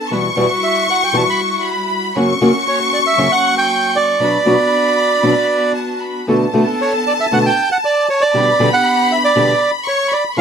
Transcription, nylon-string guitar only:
0.10 E2 B2 E3 G3 B3 F#4
0.36 E2 B2 E3 G3 B3 F#4
1.13 E2 B2 E3 G3 B3 F#4
2.15 F#2 C#3 F#3 A#3 C#4 F#4
2.41 F#2 C#3 F#3 A#3 C#4 F#4
3.17 F#2 C#3 F#3 A#3 C#4 F#4
4.19 B2 F#3 B3 D4 F#4
4.46 B2 F#3 B3 D4 F#4
5.23 B2 F#3 B3 D4 F#4
6.27 B2 D3 A3 B3 F#4
6.53 B2 D3 A3 B3 F#4
7.31 B2 D3 A3 B3 F#4
8.34 B2 D3 G3 B3 G4
8.59 B2 D3 G3 B3 G4
9.36 B2 D3 G3 B3 G4
10.37 C#3 F3 G#3 C#4 F4

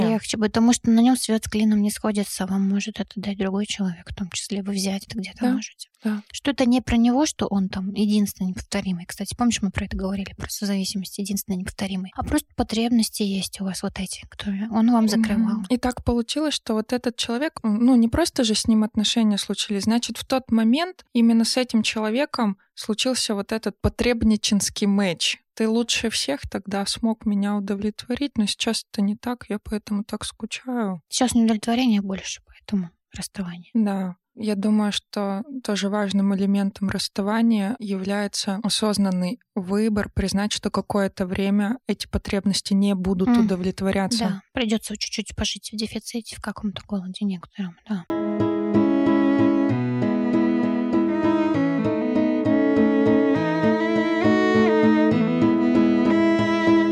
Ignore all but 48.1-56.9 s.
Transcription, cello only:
Already playing: G#3
48.23 G#3
48.75 C#4
49.72 B3
51.11 D#4
51.55 C#4
51.78 A3
52.01 B3
52.47 C#4
53.35 D#4
53.80 E4
54.23 F#4
54.69 D#4
55.13 B3
55.21 A3
55.27 B3
55.60 B3
56.10 E4

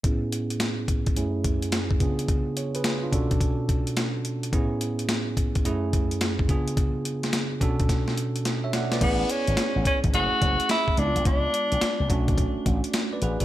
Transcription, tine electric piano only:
0.03 A2 B3 C#4 E4 G#4
1.16 F#2 A3 C#4 E4 G#4
2.00 C#3 B3 D4 F4 G#4
2.57 C#5
2.75 G#4 B4
2.85 F4 G#4
3.03 D4 F4
3.12 B2 C#4 D4 F#4 A4
4.52 A2 B3 C#4 E4 G#4
5.65 F#2 A3 C#4 E4 G#4
6.48 C#3 B3 D4 F4 G#4
7.60 B2 C#4 D4 F#4 A4
8.64 C#5 E5
8.74 D5 F#5
8.92 B4 D5
9.01 B3 C#4 E4 G#4
10.13 A3 C#4 E4 G#4
10.97 G#3 B3 D4 E4
11.06 F4
12.09 A3 C#4 D4 F#4
13.13 B4 D5
13.22 G#4 B4
13.41 A4

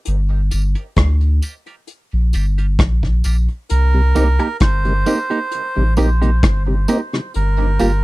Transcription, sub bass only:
0.07 G1
0.53 G1
0.98 D2
2.13 A#1
2.35 G1
2.80 A#1
3.26 A#1
3.71 C2
4.17 C2
4.62 G1
5.77 A1
5.99 A#1
6.44 G1
7.36 G1
7.81 G1

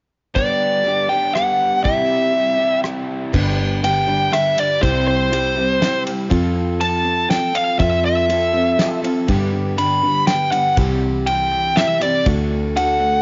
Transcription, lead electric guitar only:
0.35 D5
1.09 G5
1.35 F#5
1.84 E5
3.84 G5
4.34 E5
4.59 D5
4.82 C5
5.08 C5
6.81 A5
7.30 G5
7.55 F5
7.79 E5
8.05 E5
9.78 B5
10.27 G5
10.52 F#5
11.27 G5
11.77 E5
12.03 D5
12.77 F#5

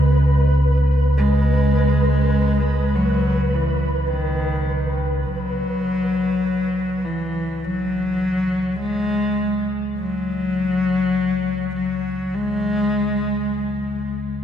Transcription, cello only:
Already playing: G#3
1.17 G#3
2.96 F#3
3.54 E3
4.11 D#3
5.27 F#3
7.05 E3
7.64 F#3
8.80 G#3
9.99 F#3
11.76 F#3
12.34 G#3

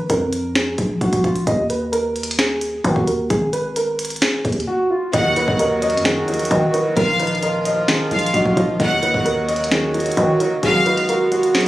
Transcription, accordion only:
5.13 D#3 F#3 A#3 F#4
6.97 F3 F4
8.80 F#3 F#4
10.63 G#3 B3

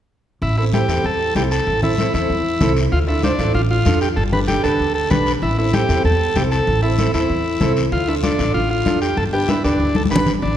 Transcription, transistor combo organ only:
0.42 E4
0.58 E4
0.74 G4
1.06 A4
1.36 G4
1.52 A4
1.83 E4
2.15 E4
2.92 F4
3.08 E4
3.24 D4
3.55 F4
3.71 F4
4.02 G4
4.16 A4
4.33 B4
4.48 G4
4.64 A4
4.95 A4
5.11 B4
5.43 E4
5.59 E4
5.74 G4
6.05 A4
6.36 G4
6.52 A4
6.82 E4
7.14 E4
7.92 F4
8.08 E4
8.23 D4
8.54 F4
8.71 F4
9.02 G4
9.17 A4
9.33 G4
9.48 E4
9.64 D4
9.96 A4
10.11 B4
10.43 D4

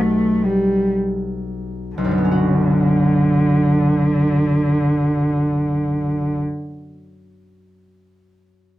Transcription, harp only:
Already playing: B1 G4 B4 D5 F#5
1.98 B1
2.04 F#2
2.11 F#3
2.18 B3
2.24 C#4
2.31 F#4

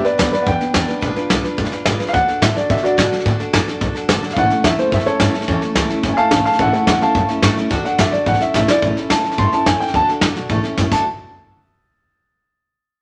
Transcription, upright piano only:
0.05 B4 D5
0.19 B4 D5
0.32 B4 D5
0.43 F#5
0.48 G5
2.09 F5
2.13 F#5
2.42 E5
2.56 D5
2.71 E5
2.83 F#4 D5
4.33 F5
4.38 F#5
4.65 E5
4.79 C5
4.94 E5
5.06 A4 C#5
6.13 F5 G#5
6.18 A5
6.31 F5 A5
6.45 F5 A5
6.60 A4 F#5
6.73 A4 F#5
6.87 A4 F#5
7.02 F5 A5
7.85 F#5
7.99 E5
8.12 D5
8.27 F#5
8.42 E5
8.55 E5
8.69 D5
9.11 A5
9.39 C6
9.53 A5
9.67 G#5
9.80 G5
9.95 A5
10.92 A5

